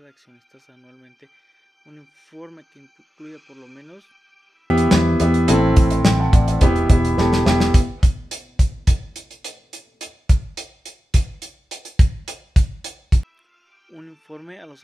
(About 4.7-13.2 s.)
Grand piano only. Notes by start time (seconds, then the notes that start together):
Already playing: B2 B3 E4 G4 E5
4.91 B3 E4 G4 E5
5.20 B3 E4 G4 E5
5.48 A2 E3 C4 E4 A4 E5
5.91 C5 E5
6.05 E5 G5
6.20 F#5 A5
6.33 D5 F#5
6.48 C5 E5
6.62 B2 B3 E4 G4 E5
6.90 B3 E4 G4 E5
7.18 B3 E4 G4 A4 B5
7.46 B3 E4 G4 E5 G5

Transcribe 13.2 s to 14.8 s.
un informe a los